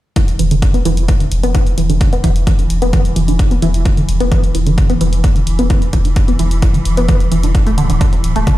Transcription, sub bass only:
0, 0, Header, 1, 2, 480
1, 0, Start_track
1, 0, Tempo, 461538
1, 168, Time_signature, 4, 2, 24, 8
1, 8921, End_track
2, 0, Start_track
2, 0, Title_t, "Sub bass"
2, 0, Program_c, 0, 38
2, 292, Note_on_c, 0, 28, 72
2, 402, Note_off_c, 0, 28, 0
2, 408, Note_on_c, 0, 28, 93
2, 526, Note_off_c, 0, 28, 0
2, 532, Note_on_c, 0, 28, 73
2, 646, Note_off_c, 0, 28, 0
2, 889, Note_on_c, 0, 28, 100
2, 1005, Note_off_c, 0, 28, 0
2, 1012, Note_on_c, 0, 28, 82
2, 1126, Note_off_c, 0, 28, 0
2, 1252, Note_on_c, 0, 28, 75
2, 1362, Note_off_c, 0, 28, 0
2, 1368, Note_on_c, 0, 28, 97
2, 1485, Note_off_c, 0, 28, 0
2, 1492, Note_on_c, 0, 28, 85
2, 1606, Note_off_c, 0, 28, 0
2, 1848, Note_on_c, 0, 28, 101
2, 1965, Note_off_c, 0, 28, 0
2, 1972, Note_on_c, 0, 28, 74
2, 2086, Note_off_c, 0, 28, 0
2, 2212, Note_on_c, 0, 28, 72
2, 2322, Note_off_c, 0, 28, 0
2, 2328, Note_on_c, 0, 28, 93
2, 2445, Note_off_c, 0, 28, 0
2, 2452, Note_on_c, 0, 28, 79
2, 2566, Note_off_c, 0, 28, 0
2, 2808, Note_on_c, 0, 28, 95
2, 2926, Note_off_c, 0, 28, 0
2, 2932, Note_on_c, 0, 28, 77
2, 3046, Note_off_c, 0, 28, 0
2, 3171, Note_on_c, 0, 28, 75
2, 3282, Note_off_c, 0, 28, 0
2, 3288, Note_on_c, 0, 28, 98
2, 3406, Note_off_c, 0, 28, 0
2, 3412, Note_on_c, 0, 28, 84
2, 3526, Note_off_c, 0, 28, 0
2, 3768, Note_on_c, 0, 28, 96
2, 3886, Note_off_c, 0, 28, 0
2, 3892, Note_on_c, 0, 28, 76
2, 4006, Note_off_c, 0, 28, 0
2, 4132, Note_on_c, 0, 28, 73
2, 4242, Note_off_c, 0, 28, 0
2, 4248, Note_on_c, 0, 28, 95
2, 4366, Note_off_c, 0, 28, 0
2, 4372, Note_on_c, 0, 28, 78
2, 4486, Note_off_c, 0, 28, 0
2, 4729, Note_on_c, 0, 28, 96
2, 4846, Note_off_c, 0, 28, 0
2, 4852, Note_on_c, 0, 28, 80
2, 4966, Note_off_c, 0, 28, 0
2, 5092, Note_on_c, 0, 28, 76
2, 5202, Note_off_c, 0, 28, 0
2, 5208, Note_on_c, 0, 28, 95
2, 5326, Note_off_c, 0, 28, 0
2, 5332, Note_on_c, 0, 28, 86
2, 5446, Note_off_c, 0, 28, 0
2, 5688, Note_on_c, 0, 28, 98
2, 5806, Note_off_c, 0, 28, 0
2, 5812, Note_on_c, 0, 28, 74
2, 5926, Note_off_c, 0, 28, 0
2, 6052, Note_on_c, 0, 28, 75
2, 6162, Note_off_c, 0, 28, 0
2, 6168, Note_on_c, 0, 28, 96
2, 6286, Note_off_c, 0, 28, 0
2, 6292, Note_on_c, 0, 28, 74
2, 6406, Note_off_c, 0, 28, 0
2, 6648, Note_on_c, 0, 28, 100
2, 6766, Note_off_c, 0, 28, 0
2, 6772, Note_on_c, 0, 28, 81
2, 6886, Note_off_c, 0, 28, 0
2, 7013, Note_on_c, 0, 28, 76
2, 7122, Note_off_c, 0, 28, 0
2, 7128, Note_on_c, 0, 28, 96
2, 7246, Note_off_c, 0, 28, 0
2, 7252, Note_on_c, 0, 28, 85
2, 7366, Note_off_c, 0, 28, 0
2, 7608, Note_on_c, 0, 28, 97
2, 7726, Note_off_c, 0, 28, 0
2, 7732, Note_on_c, 0, 28, 78
2, 7846, Note_off_c, 0, 28, 0
2, 7972, Note_on_c, 0, 26, 78
2, 8082, Note_off_c, 0, 26, 0
2, 8089, Note_on_c, 0, 26, 92
2, 8206, Note_off_c, 0, 26, 0
2, 8213, Note_on_c, 0, 26, 80
2, 8327, Note_off_c, 0, 26, 0
2, 8569, Note_on_c, 0, 26, 101
2, 8687, Note_off_c, 0, 26, 0
2, 8693, Note_on_c, 0, 26, 83
2, 8807, Note_off_c, 0, 26, 0
2, 8921, End_track
0, 0, End_of_file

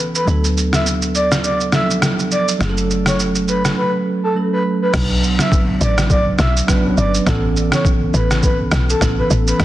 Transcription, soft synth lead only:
0, 0, Header, 1, 2, 480
1, 0, Start_track
1, 0, Key_signature, 2, "minor"
1, 0, Tempo, 582524
1, 227, Time_signature, 4, 2, 24, 8
1, 7948, End_track
2, 0, Start_track
2, 0, Title_t, "Soft synth lead"
2, 0, Program_c, 0, 80
2, 130, Note_on_c, 0, 71, 81
2, 214, Note_off_c, 0, 71, 0
2, 610, Note_on_c, 0, 76, 80
2, 694, Note_off_c, 0, 76, 0
2, 950, Note_on_c, 0, 74, 78
2, 1067, Note_off_c, 0, 74, 0
2, 1189, Note_on_c, 0, 74, 80
2, 1307, Note_off_c, 0, 74, 0
2, 1429, Note_on_c, 0, 76, 73
2, 1547, Note_off_c, 0, 76, 0
2, 1911, Note_on_c, 0, 74, 84
2, 2028, Note_off_c, 0, 74, 0
2, 2530, Note_on_c, 0, 73, 80
2, 2614, Note_off_c, 0, 73, 0
2, 2871, Note_on_c, 0, 71, 76
2, 2988, Note_off_c, 0, 71, 0
2, 3110, Note_on_c, 0, 71, 81
2, 3227, Note_off_c, 0, 71, 0
2, 3489, Note_on_c, 0, 69, 77
2, 3574, Note_off_c, 0, 69, 0
2, 3730, Note_on_c, 0, 71, 87
2, 3814, Note_off_c, 0, 71, 0
2, 3972, Note_on_c, 0, 71, 77
2, 4055, Note_off_c, 0, 71, 0
2, 4451, Note_on_c, 0, 76, 83
2, 4535, Note_off_c, 0, 76, 0
2, 4792, Note_on_c, 0, 74, 75
2, 4908, Note_off_c, 0, 74, 0
2, 5033, Note_on_c, 0, 74, 82
2, 5149, Note_off_c, 0, 74, 0
2, 5271, Note_on_c, 0, 76, 77
2, 5388, Note_off_c, 0, 76, 0
2, 5753, Note_on_c, 0, 74, 91
2, 5869, Note_off_c, 0, 74, 0
2, 6371, Note_on_c, 0, 73, 85
2, 6455, Note_off_c, 0, 73, 0
2, 6711, Note_on_c, 0, 71, 71
2, 6828, Note_off_c, 0, 71, 0
2, 6951, Note_on_c, 0, 71, 86
2, 7068, Note_off_c, 0, 71, 0
2, 7330, Note_on_c, 0, 69, 76
2, 7414, Note_off_c, 0, 69, 0
2, 7571, Note_on_c, 0, 71, 85
2, 7655, Note_off_c, 0, 71, 0
2, 7810, Note_on_c, 0, 71, 80
2, 7894, Note_off_c, 0, 71, 0
2, 7948, End_track
0, 0, End_of_file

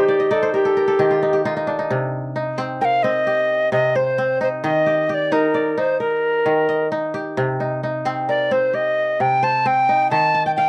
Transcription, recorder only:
0, 0, Header, 1, 2, 480
1, 0, Start_track
1, 0, Tempo, 456274
1, 2002, Time_signature, 12, 3, 24, 8
1, 11245, End_track
2, 0, Start_track
2, 0, Title_t, "Recorder"
2, 0, Program_c, 0, 74
2, 0, Note_on_c, 0, 67, 80
2, 336, Note_on_c, 0, 69, 75
2, 351, Note_off_c, 0, 67, 0
2, 562, Note_off_c, 0, 69, 0
2, 568, Note_on_c, 0, 67, 71
2, 1482, Note_off_c, 0, 67, 0
2, 2957, Note_on_c, 0, 79, 83
2, 2997, Note_on_c, 0, 77, 90
2, 3008, Note_off_c, 0, 79, 0
2, 3187, Note_on_c, 0, 75, 99
2, 3202, Note_off_c, 0, 77, 0
2, 3912, Note_off_c, 0, 75, 0
2, 3919, Note_on_c, 0, 75, 96
2, 4165, Note_on_c, 0, 72, 85
2, 4181, Note_off_c, 0, 75, 0
2, 4641, Note_off_c, 0, 72, 0
2, 4652, Note_on_c, 0, 72, 84
2, 4715, Note_off_c, 0, 72, 0
2, 4877, Note_on_c, 0, 75, 92
2, 5373, Note_off_c, 0, 75, 0
2, 5373, Note_on_c, 0, 75, 76
2, 5411, Note_on_c, 0, 74, 83
2, 5421, Note_off_c, 0, 75, 0
2, 5603, Note_on_c, 0, 70, 76
2, 5618, Note_off_c, 0, 74, 0
2, 6084, Note_on_c, 0, 72, 74
2, 6100, Note_off_c, 0, 70, 0
2, 6317, Note_off_c, 0, 72, 0
2, 6323, Note_on_c, 0, 70, 71
2, 7238, Note_off_c, 0, 70, 0
2, 8719, Note_on_c, 0, 74, 79
2, 8966, Note_on_c, 0, 72, 74
2, 8982, Note_off_c, 0, 74, 0
2, 9202, Note_on_c, 0, 75, 88
2, 9218, Note_off_c, 0, 72, 0
2, 9687, Note_on_c, 0, 79, 97
2, 9703, Note_off_c, 0, 75, 0
2, 9928, Note_on_c, 0, 81, 101
2, 9943, Note_off_c, 0, 79, 0
2, 10171, Note_on_c, 0, 79, 93
2, 10187, Note_off_c, 0, 81, 0
2, 10629, Note_off_c, 0, 79, 0
2, 10635, Note_on_c, 0, 81, 102
2, 10975, Note_off_c, 0, 81, 0
2, 11012, Note_on_c, 0, 79, 81
2, 11064, Note_off_c, 0, 79, 0
2, 11111, Note_on_c, 0, 79, 104
2, 11245, Note_off_c, 0, 79, 0
2, 11245, End_track
0, 0, End_of_file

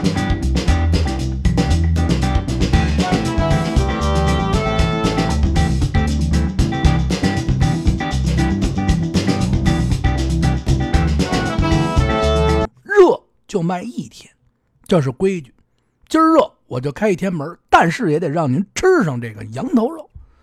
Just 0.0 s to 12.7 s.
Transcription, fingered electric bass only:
0, 0, Header, 1, 3, 480
1, 0, Start_track
1, 0, Tempo, 513259
1, 636, Time_signature, 4, 2, 24, 8
1, 11833, End_track
2, 0, Start_track
2, 0, Title_t, "Fingered electric bass"
2, 0, Program_c, 0, 33
2, 29, Note_on_c, 0, 43, 73
2, 245, Note_off_c, 0, 43, 0
2, 403, Note_on_c, 0, 36, 82
2, 507, Note_off_c, 0, 36, 0
2, 639, Note_on_c, 0, 40, 83
2, 986, Note_off_c, 0, 40, 0
2, 986, Note_on_c, 0, 36, 82
2, 1308, Note_off_c, 0, 36, 0
2, 1356, Note_on_c, 0, 35, 77
2, 1596, Note_off_c, 0, 35, 0
2, 1596, Note_on_c, 0, 40, 89
2, 1916, Note_off_c, 0, 40, 0
2, 1953, Note_on_c, 0, 36, 77
2, 2168, Note_off_c, 0, 36, 0
2, 2314, Note_on_c, 0, 35, 79
2, 2528, Note_off_c, 0, 35, 0
2, 2556, Note_on_c, 0, 38, 105
2, 2769, Note_off_c, 0, 38, 0
2, 2909, Note_on_c, 0, 33, 81
2, 3019, Note_off_c, 0, 33, 0
2, 3157, Note_on_c, 0, 50, 79
2, 3370, Note_off_c, 0, 50, 0
2, 3518, Note_on_c, 0, 36, 110
2, 3625, Note_off_c, 0, 36, 0
2, 3742, Note_on_c, 0, 38, 94
2, 4068, Note_off_c, 0, 38, 0
2, 4105, Note_on_c, 0, 33, 86
2, 4217, Note_off_c, 0, 33, 0
2, 4349, Note_on_c, 0, 33, 75
2, 4566, Note_off_c, 0, 33, 0
2, 4709, Note_on_c, 0, 33, 88
2, 4945, Note_off_c, 0, 33, 0
2, 4945, Note_on_c, 0, 38, 94
2, 5270, Note_off_c, 0, 38, 0
2, 5317, Note_on_c, 0, 36, 86
2, 5423, Note_off_c, 0, 36, 0
2, 5556, Note_on_c, 0, 38, 82
2, 5874, Note_off_c, 0, 38, 0
2, 5901, Note_on_c, 0, 38, 108
2, 6016, Note_off_c, 0, 38, 0
2, 6158, Note_on_c, 0, 33, 85
2, 6265, Note_off_c, 0, 33, 0
2, 6400, Note_on_c, 0, 36, 105
2, 6611, Note_off_c, 0, 36, 0
2, 6759, Note_on_c, 0, 43, 88
2, 6864, Note_off_c, 0, 43, 0
2, 6999, Note_on_c, 0, 48, 82
2, 7210, Note_off_c, 0, 48, 0
2, 7359, Note_on_c, 0, 35, 113
2, 7465, Note_off_c, 0, 35, 0
2, 7594, Note_on_c, 0, 36, 100
2, 7914, Note_off_c, 0, 36, 0
2, 7954, Note_on_c, 0, 43, 91
2, 8061, Note_off_c, 0, 43, 0
2, 8194, Note_on_c, 0, 43, 77
2, 8408, Note_off_c, 0, 43, 0
2, 8554, Note_on_c, 0, 43, 84
2, 8802, Note_on_c, 0, 36, 103
2, 8816, Note_off_c, 0, 43, 0
2, 9118, Note_off_c, 0, 36, 0
2, 9144, Note_on_c, 0, 35, 89
2, 9256, Note_off_c, 0, 35, 0
2, 9393, Note_on_c, 0, 36, 80
2, 9712, Note_off_c, 0, 36, 0
2, 9754, Note_on_c, 0, 36, 102
2, 9862, Note_off_c, 0, 36, 0
2, 9989, Note_on_c, 0, 36, 84
2, 10100, Note_off_c, 0, 36, 0
2, 10229, Note_on_c, 0, 38, 98
2, 10444, Note_off_c, 0, 38, 0
2, 10590, Note_on_c, 0, 33, 79
2, 10699, Note_off_c, 0, 33, 0
2, 10833, Note_on_c, 0, 50, 85
2, 11047, Note_off_c, 0, 50, 0
2, 11196, Note_on_c, 0, 36, 102
2, 11303, Note_off_c, 0, 36, 0
2, 11433, Note_on_c, 0, 38, 94
2, 11754, Note_off_c, 0, 38, 0
2, 11800, Note_on_c, 0, 33, 90
2, 11833, Note_off_c, 0, 33, 0
2, 11833, End_track
3, 0, Start_track
3, 0, Title_t, "Muted fingered electric bass strokes"
3, 3634, Note_on_c, 9, 29, 35
3, 3727, Note_off_c, 9, 29, 0
3, 11319, Note_on_c, 9, 29, 35
3, 11413, Note_off_c, 9, 29, 0
3, 11833, End_track
0, 0, End_of_file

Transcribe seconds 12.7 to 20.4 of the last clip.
热就卖一天，这是规矩。今儿热我就开一天门，但是也得让您吃上这个羊头肉。